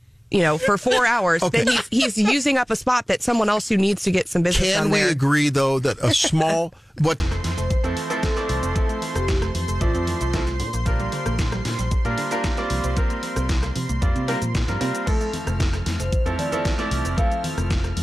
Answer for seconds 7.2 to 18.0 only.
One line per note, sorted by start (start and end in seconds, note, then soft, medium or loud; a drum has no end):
7.20 7.38 F1 loud
7.20 7.80 F3 medium
7.20 7.81 A3 medium
7.20 7.81 C4 medium
7.20 7.81 E4 medium
7.20 7.81 A4 medium
7.20 15.08 C5 medium
7.20 15.08 C6 medium
7.31 7.35 A3 loud
7.31 cross-stick medium
7.31 closed hi-hat soft
7.31 cabasa soft
7.44 7.54 F2 medium
7.44 7.51 E3 medium
7.44 snare medium
7.44 open hi-hat loud
7.57 7.67 F1 medium
7.57 7.67 A3 medium
7.57 7.79 C5 medium
7.57 closed hi-hat soft
7.57 cabasa medium
7.70 7.77 E3 medium
7.70 kick loud
7.70 closed hi-hat medium
7.70 cabasa medium
7.84 7.93 F2 medium
7.84 8.07 F3 medium
7.84 8.07 A3 medium
7.84 7.94 C4 loud
7.84 8.07 C4 medium
7.84 8.07 E4 medium
7.84 8.07 A4 medium
7.84 closed hi-hat soft
7.84 cabasa soft
7.96 8.03 E3 medium
7.96 open hi-hat loud
8.10 8.33 F3 medium
8.10 8.33 A3 medium
8.10 8.33 C4 medium
8.10 8.14 E4 medium
8.10 8.33 E4 medium
8.10 8.34 A4 loud
8.10 closed hi-hat soft
8.10 cabasa medium
8.23 8.30 E3 medium
8.23 8.97 A4 medium
8.23 kick loud
8.23 snare loud
8.23 closed hi-hat medium
8.23 cabasa medium
8.36 8.72 F3 loud
8.36 8.40 A3 medium
8.36 8.72 A3 medium
8.36 8.73 C4 medium
8.36 8.73 E4 medium
8.36 8.73 D5 loud
8.36 closed hi-hat soft
8.36 cabasa soft
8.49 8.59 C2 medium
8.49 8.60 E3 medium
8.49 open hi-hat medium
8.63 8.72 F1 medium
8.63 8.73 C4 medium
8.63 closed hi-hat soft
8.63 cabasa medium
8.75 8.82 E3 medium
8.75 9.77 F3 medium
8.75 9.78 A3 medium
8.75 9.78 C4 medium
8.75 9.78 E4 medium
8.75 9.78 A4 medium
8.75 kick loud
8.75 closed hi-hat medium
8.75 cabasa medium
8.89 8.99 A3 loud
8.89 closed hi-hat soft
8.89 cabasa soft
9.02 9.09 E3 medium
9.02 open hi-hat loud
9.15 9.49 F1 loud
9.15 9.19 C4 medium
9.15 9.37 G4 medium
9.15 cross-stick medium
9.15 closed hi-hat soft
9.15 cabasa medium
9.28 9.35 E3 medium
9.28 kick loud
9.28 snare loud
9.28 closed hi-hat medium
9.28 cabasa medium
9.42 9.46 A3 loud
9.42 cross-stick medium
9.42 closed hi-hat soft
9.42 cabasa soft
9.55 9.64 F2 medium
9.55 9.62 E3 medium
9.55 open hi-hat medium
9.68 9.77 F1 medium
9.68 9.78 A3 medium
9.68 closed hi-hat soft
9.68 cabasa medium
9.81 9.91 A1 loud
9.81 9.88 E3 medium
9.81 10.30 F3 medium
9.81 10.31 A3 medium
9.81 10.31 C4 medium
9.81 10.55 F4 medium
9.81 10.31 D5 medium
9.81 10.31 E5 medium
9.81 kick loud
9.81 closed hi-hat medium
9.81 cabasa medium
9.95 10.13 F2 loud
9.95 10.04 C4 loud
9.95 closed hi-hat soft
9.95 cabasa soft
10.07 10.14 E3 medium
10.07 open hi-hat loud
10.21 10.61 C2 medium
10.21 10.25 E4 medium
10.21 closed hi-hat soft
10.21 cabasa medium
10.33 10.40 E3 medium
10.33 10.42 F3 medium
10.33 10.42 A3 medium
10.33 10.42 C4 medium
10.33 10.42 E4 medium
10.33 10.42 A4 loud
10.33 kick loud
10.33 snare loud
10.33 closed hi-hat medium
10.33 cabasa medium
10.47 10.51 A3 medium
10.47 closed hi-hat soft
10.47 cabasa soft
10.60 10.70 A#2 loud
10.60 10.70 D3 medium
10.60 open hi-hat medium
10.73 11.07 A#1 medium
10.73 10.83 A#3 medium
10.73 closed hi-hat soft
10.73 cabasa medium
10.85 10.93 D3 medium
10.85 12.01 G3 medium
10.85 12.02 A#3 medium
10.85 12.02 D4 medium
10.85 12.02 F4 medium
10.85 12.02 A#4 medium
10.85 kick loud
10.85 closed hi-hat medium
10.85 cabasa medium
11.00 11.10 G3 loud
11.00 closed hi-hat soft
11.00 cabasa soft
11.12 11.20 D3 medium
11.12 open hi-hat loud
11.26 11.59 A#1 loud
11.26 11.30 A#3 medium
11.26 cross-stick medium
11.26 closed hi-hat soft
11.26 cabasa medium
11.39 11.46 D3 medium
11.39 kick loud
11.39 snare loud
11.39 closed hi-hat medium
11.39 cabasa medium
11.52 11.56 G3 loud
11.52 cross-stick medium
11.52 closed hi-hat soft
11.52 cabasa soft
11.65 11.75 A#2 loud
11.65 11.72 D3 medium
11.65 snare medium
11.65 open hi-hat medium
11.79 11.88 A#1 medium
11.79 11.89 G3 medium
11.79 closed hi-hat soft
11.79 cabasa medium
11.91 11.99 D3 medium
11.91 kick loud
11.91 closed hi-hat medium
11.91 cabasa medium
12.05 12.14 A#2 medium
12.05 12.28 G3 medium
12.05 12.28 A#3 medium
12.05 12.15 A#3 loud
12.05 12.28 D4 medium
12.05 12.28 F4 medium
12.05 12.28 A#4 medium
12.05 closed hi-hat soft
12.05 cabasa soft
12.18 12.25 D3 medium
12.18 open hi-hat loud
12.31 12.54 G3 medium
12.31 12.54 A#3 medium
12.31 12.35 D4 medium
12.31 12.55 D4 medium
12.31 12.55 F4 medium
12.31 12.55 A#4 loud
12.31 closed hi-hat soft
12.31 cabasa medium
12.44 12.51 D3 medium
12.44 kick loud
12.44 snare loud
12.44 closed hi-hat medium
12.44 cabasa medium
12.57 12.93 G3 loud
12.57 12.62 G3 medium
12.57 12.94 A#3 medium
12.57 12.94 C4 medium
12.57 12.94 F4 medium
12.57 12.94 D5 loud
12.57 closed hi-hat soft
12.57 cabasa soft
12.70 12.80 C2 medium
12.70 12.81 F3 medium
12.70 open hi-hat medium
12.84 12.93 C2 medium
12.84 12.94 C4 medium
12.84 closed hi-hat soft
12.84 cabasa medium
12.96 13.04 F3 medium
12.96 13.99 G3 medium
12.96 13.99 A#3 medium
12.96 13.99 C4 medium
12.96 13.99 F4 medium
12.96 13.99 A#4 medium
12.96 kick loud
12.96 closed hi-hat medium
12.96 cabasa medium
13.10 13.20 A#3 loud
13.10 closed hi-hat soft
13.10 cabasa soft
13.23 13.30 F3 medium
13.23 open hi-hat loud
13.36 13.70 C2 loud
13.36 13.41 C4 medium
13.36 cross-stick medium
13.36 closed hi-hat soft
13.36 cabasa medium
13.49 13.56 F3 medium
13.49 kick loud
13.49 snare loud
13.49 closed hi-hat medium
13.49 cabasa medium
13.63 13.67 A#3 loud
13.63 cross-stick medium
13.63 closed hi-hat soft
13.63 cabasa soft
13.76 13.86 C3 medium
13.76 13.83 F3 medium
13.76 open hi-hat medium
13.89 13.98 C2 medium
13.89 13.99 A#3 medium
13.89 closed hi-hat soft
13.89 cabasa medium
14.01 14.12 F2 loud
14.01 14.09 F3 medium
14.01 14.26 G3 medium
14.01 14.26 A#3 medium
14.01 14.26 C4 medium
14.01 14.26 F4 medium
14.01 14.26 D5 medium
14.01 kick loud
14.01 closed hi-hat medium
14.01 cabasa medium
14.16 14.34 C3 loud
14.16 14.25 C4 loud
14.16 closed hi-hat soft
14.16 cabasa soft
14.28 14.36 G3 loud
14.28 14.35 G3 loud
14.28 14.36 A#3 medium
14.28 14.37 C4 medium
14.28 14.37 F4 medium
14.28 14.37 A#4 loud
14.28 open hi-hat loud
14.42 14.68 A#2 medium
14.42 14.46 F3 medium
14.42 closed hi-hat soft
14.42 cabasa medium
14.55 14.65 G3 loud
14.55 kick loud
14.55 snare loud
14.55 closed hi-hat medium
14.55 cabasa medium
14.68 14.77 G2 medium
14.68 14.75 F3 medium
14.68 14.78 G3 medium
14.68 14.78 A#3 medium
14.68 14.78 C4 medium
14.68 14.78 F4 medium
14.68 14.78 A#4 medium
14.68 closed hi-hat soft
14.68 cabasa soft
14.80 14.91 C3 medium
14.80 15.04 G3 medium
14.80 15.04 A#3 medium
14.80 15.04 C4 medium
14.80 14.91 C4 loud
14.80 15.04 F4 medium
14.80 15.04 A#4 medium
14.80 open hi-hat medium
14.95 15.04 G4 medium
14.95 closed hi-hat soft
14.95 cabasa medium
15.06 15.14 E3 medium
15.06 16.22 F3 medium
15.06 18.02 F3 medium
15.06 16.22 A3 medium
15.06 16.23 C4 medium
15.06 16.23 E4 medium
15.06 15.29 A4 medium
15.06 16.23 A4 medium
15.06 18.02 F6 medium
15.06 kick loud
15.06 closed hi-hat medium
15.06 crash medium
15.06 high conga medium
15.06 cabasa medium
15.21 15.31 A3 loud
15.21 closed hi-hat soft
15.21 cabasa soft
15.33 15.41 E3 medium
15.33 open hi-hat loud
15.33 low conga medium
15.47 15.80 F1 loud
15.47 15.51 C4 medium
15.47 cross-stick medium
15.47 closed hi-hat soft
15.47 high conga medium
15.47 cabasa medium
15.60 15.70 A3 loud
15.60 kick loud
15.60 snare loud
15.60 closed hi-hat medium
15.60 cabasa medium
15.73 15.77 A3 loud
15.73 cross-stick medium
15.73 closed hi-hat soft
15.73 cabasa soft
15.86 15.96 F2 loud
15.86 15.93 E3 medium
15.86 snare medium
15.86 open hi-hat medium
15.86 high conga medium
16.00 16.09 F1 medium
16.00 16.10 A3 medium
16.00 16.21 C5 medium
16.00 closed hi-hat soft
16.00 cabasa medium
16.12 16.19 E3 medium
16.12 kick loud
16.12 closed hi-hat medium
16.12 cabasa medium
16.26 16.35 F2 medium
16.26 16.49 F3 medium
16.26 16.49 A3 medium
16.26 16.49 C4 medium
16.26 16.36 C4 loud
16.26 16.49 E4 medium
16.26 16.49 A4 medium
16.26 closed hi-hat soft
16.26 high conga medium
16.26 cabasa soft
16.39 16.46 E3 medium
16.39 16.60 D5 loud
16.39 open hi-hat loud
16.39 low conga medium
16.52 16.75 F3 medium
16.52 16.75 A3 medium
16.52 16.76 C4 medium
16.52 16.56 E4 medium
16.52 16.76 E4 medium
16.52 16.76 A4 loud
16.52 closed hi-hat soft
16.52 low conga loud
16.52 cabasa medium
16.65 16.72 E3 medium
16.65 kick loud
16.65 snare loud
16.65 closed hi-hat medium
16.65 cabasa medium
16.78 17.15 F3 medium
16.78 17.15 A3 medium
16.78 16.83 A3 medium
16.78 17.15 C4 medium
16.78 17.15 E4 medium
16.78 17.15 D5 loud
16.78 closed hi-hat soft
16.78 high conga loud
16.78 cabasa soft
16.91 17.01 C2 medium
16.91 17.02 E3 medium
16.91 open hi-hat medium
17.05 17.14 F1 medium
17.05 17.15 C4 medium
17.05 closed hi-hat soft
17.05 muted conga medium
17.05 cabasa medium
17.17 17.25 E3 medium
17.17 18.02 F3 medium
17.17 18.02 A3 medium
17.17 18.02 C4 medium
17.17 18.02 E4 medium
17.17 18.02 A4 medium
17.17 17.39 F5 medium
17.17 kick loud
17.17 closed hi-hat medium
17.17 high conga medium
17.17 cabasa medium
17.31 17.41 A3 loud
17.31 closed hi-hat soft
17.31 muted conga soft
17.31 cabasa soft
17.44 17.51 E3 medium
17.44 open hi-hat loud
17.44 muted conga soft
17.44 low conga medium
17.58 17.91 F1 loud
17.58 17.61 C4 medium
17.58 cross-stick medium
17.58 closed hi-hat soft
17.58 high conga medium
17.58 cabasa medium
17.70 17.81 A3 loud
17.70 kick loud
17.70 snare loud
17.70 closed hi-hat medium
17.70 cabasa medium
17.84 17.88 A3 loud
17.84 cross-stick medium
17.84 closed hi-hat soft
17.84 cabasa soft
17.97 18.02 F2 loud
17.97 18.02 E3 medium
17.97 open hi-hat loud
17.97 high conga loud